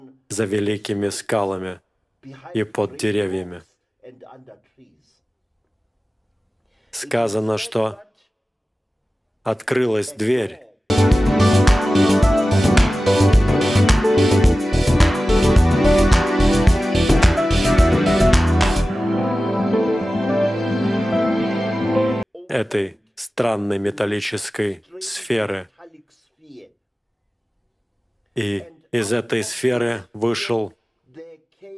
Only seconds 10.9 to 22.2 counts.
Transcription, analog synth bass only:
10.98 G2
11.11 G1
11.40 G2
11.53 G2
11.68 G1
11.95 G2
12.09 G2
12.23 G1
12.52 G2
12.65 G2
12.78 G1
13.06 G2
13.20 G2
13.34 G1
13.62 G2
13.75 G2
13.90 G1
14.17 G2
14.31 G2
14.44 E2
14.73 E1
14.87 E1
15.00 E2
15.28 E1
15.42 E1
15.56 E2
15.84 E1
15.98 E1
16.12 E2
16.39 E1
16.54 E1
16.67 E2
16.95 E1
17.09 E1
17.24 E2
17.51 E1
17.65 E1
17.79 E2
18.07 E1
18.20 E1
18.33 E2
18.62 E1
18.76 E1

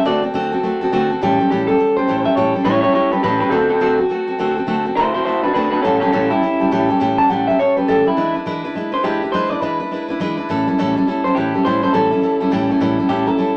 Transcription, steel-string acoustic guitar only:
0.05 D3 A3 C4 F#4 A4
0.22 C4 F#4 A4
0.34 D3 A3 C4 F#4 A4
0.52 C4 F#4 A4
0.63 A3 C4 F#4 A4
0.81 C4 F#4 A4
0.92 D3 A3 C4 F#4 A4
1.10 C4 F#4 A4
1.21 A2 E3 G3 C#4 G4 A4
1.39 G3 C#4 G4 A4
1.50 A2 E3 G3 C#4 G4 A4
1.68 G3 C#4 G4 A4
1.78 G3 C#4 G4 A4
1.97 G3 C#4 G4 A4
2.08 A2 E3 G3 C#4 G4 A4
2.24 G3 C#4 G4 A4
2.36 A2 E3 G3 C#4 G4 A4
2.54 G3 C#4 G4 A4
2.64 A2 E3 G3 C#4 G4 A4
2.83 G3 C#4 G4 A4
2.94 G3 C#4 G4 A4
3.11 G3 C#4 G4 A4
3.23 A2 E3 G3 C#4 G4 A4
3.40 G3 C#4 G4 A4
3.51 D3 A3 C4 F#4 A4
3.69 C4 F#4 A4
3.80 D3 A3 C4 F#4 A4
3.98 C4 F#4 A4
4.09 A3 C4 F#4 A4
4.27 C4 F#4 A4
4.39 D3 A3 C4 F#4 A4
4.57 C4 F#4 A4
4.67 D3 A3 C4 F#4 A4
4.85 C4 F#4 A4
4.97 D3 A3 C4 F#4 A4
5.14 C4 F#4 A4
5.26 A3 C4 F#4 A4
5.43 C4 F#4 A4
5.55 D3 A3 C4 F#4 A4
5.73 C4 F#4 A4
5.84 A2 E3 G3 C#4 G4 A4
6.02 G3 C#4 G4 A4
6.13 A2 E3 G3 C#4 G4 A4
6.30 G3 C#4 G4 A4
6.42 G3 C#4 G4 A4
6.60 G3 C#4 G4 A4
6.71 A2 E3 G3 C#4 G4 A4
6.89 G3 C#4 G4 A4
7.00 A2 E3 G3 C#4 G4 A4
7.18 G3 C#4 G4 A4
7.29 A2 E3 G3 C#4 G4 A4
7.48 G3 C#4 G4 A4
7.59 G3 C#4 G4 A4
7.77 G3 C#4 G4 A4
7.88 A2 E3 G3 C#4 G4 A4
8.05 G3 C#4 G4 A4
8.17 E3 G#3 D4 E4 B4
8.34 D4 E4 B4
8.46 E3 G#3 D4 E4 B4
8.64 D4 E4 B4
8.75 G#3 D4 E4 B4
8.92 D4 E4 B4
9.03 E3 G#3 D4 E4 B4
9.22 D4 B4
9.33 E3 G#3 D4 E4 B4
9.50 D4 E4 B4
9.62 E3 G#3 D4 E4 B4
9.80 D4 E4 B4
9.91 G#3 D4 E4 B4
10.08 D4 E4 B4
10.20 E3 G#3 D4 E4 B4
10.37 D4 E4 B4
10.49 A2 E3 G3 C#4 E4 A4
10.67 G3 C#4 E4 A4
10.78 A2 E3 G3 C#4 E4 A4
10.96 G3 C#4 E4 A4
11.07 G3 C#4 E4 A4
11.25 G3 C#4 E4 A4
11.36 A2 E3 G3 C#4 E4 A4
11.54 G3 C#4 E4 A4
11.65 A2 E3 G3 C#4 E4 A4
11.83 G3 C#4 E4 A4
11.93 A2 E3 G3 C#4 E4 A4
12.11 G3 C#4 E4 A4
12.22 G3 C#4 E4 A4
12.40 G3 C#4 E4 A4
12.51 A2 E3 G3 C#4 E4 A4
12.70 G3 C#4 E4 A4
12.80 A2 E3 G3 C#4 E4 A4
12.98 G3 C#4 E4 A4
13.08 A2 E3 G3 C#4 E4 A4
13.26 G3 C#4 E4 A4
13.38 G3 C#4 E4 A4

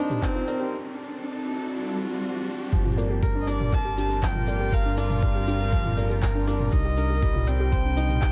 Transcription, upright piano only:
Already playing: G3 C4 D#4 A#4 C5
0.23 D#4
0.48 A#4
2.73 F3
2.98 A#3
3.23 A#4
3.47 D4
3.73 D4
3.98 G4
4.23 F3
4.47 A#3
4.73 A#4
4.98 D4
5.22 D4
5.48 G4
5.73 F3
5.98 A#3
6.23 A#4
6.47 D4
6.73 D#4
6.98 A#4
7.23 G3
7.48 C4
7.72 C5
7.97 D#4
8.22 D#4

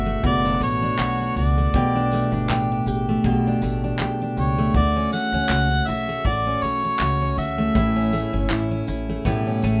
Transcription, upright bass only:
Already playing: G1
0.23 F#1
0.61 A1
0.98 B1
1.36 C#2
1.74 B1
2.32 G1
2.49 A1
2.86 A1
3.24 B1
3.62 A1
4.00 B1
4.37 C#2
4.74 D2
5.32 D2
5.50 C#2
5.88 B1
6.25 A1
6.62 B1
7.00 C#2
7.37 D2
7.75 A1
8.33 G1
8.50 A1
8.88 A1
9.25 B1
9.63 A1

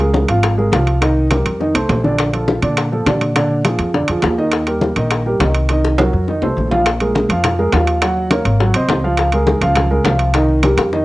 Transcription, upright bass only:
Already playing: C#2
0.28 G#1
0.72 C2
1.45 F2
1.74 C2
1.89 A#1
2.62 A#2
3.06 A#2
3.79 F2
4.09 F2
4.23 D#2
4.96 A#1
5.40 C2
6.13 F2
6.42 C2
6.57 A#1
7.29 F2
7.73 D#2
8.45 G#1
8.75 C2
8.88 C#2
9.61 C#2
10.04 C2
10.77 F2

